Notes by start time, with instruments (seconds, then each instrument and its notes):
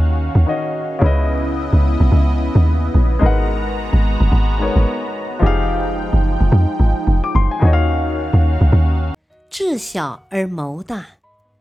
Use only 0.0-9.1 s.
Already playing: log drum bass D#2, grand piano D#3 D#4 F#4 C#5 F5, analog synth pad D#3 C#4 F#4 F5
0.35 log drum bass D#2
0.46 grand piano D#3 D#4 F#4 C#5 D#5
0.99 log drum bass C#2, grand piano C#3 C#4 E4, analog synth pad C#3 B3 E4 D#5
1.04 grand piano B4 D#5
1.73 log drum bass C#2
2.00 log drum bass B1
2.12 log drum bass C#2
2.55 log drum bass D#2
2.94 log drum bass A#1
3.19 log drum bass G#1, grand piano G#3 D#4 A#4, analog synth pad G#3 B3 F#4 A#5
3.24 grand piano B4 F#5
3.93 log drum bass G#1
4.20 log drum bass F#1
4.32 log drum bass G#1
4.58 grand piano G#3 D#4 A#4 B4 C#5
4.75 log drum bass G#1
5.39 log drum bass F1, grand piano F3 D#4 G4, analog synth pad F3 G#3 D#4 G5
5.45 grand piano G#4 F5
6.13 log drum bass F#1
6.40 log drum bass F1
6.52 log drum bass F2
6.80 log drum bass G#1
7.07 log drum bass F1
7.24 grand piano D6
7.35 log drum bass F#1, grand piano C6
7.51 grand piano G#5
7.60 log drum bass D#2, grand piano D#3 D#4 F#4, analog synth pad D#3 C#4 F#4 F5
7.65 grand piano C#5 D#5
7.73 grand piano F5
8.33 log drum bass D#2
8.61 log drum bass C#2
8.72 log drum bass D#2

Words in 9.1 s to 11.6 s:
智小而谋大，